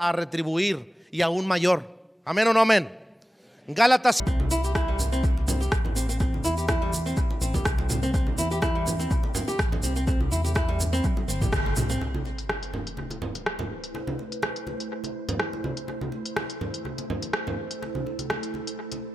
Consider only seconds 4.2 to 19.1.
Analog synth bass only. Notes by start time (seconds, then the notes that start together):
4.27 C2
5.72 A1
6.44 E2
7.41 A1
7.65 C2
8.38 E2
9.59 A1
9.83 C2
10.32 E2
11.28 G1
11.77 C2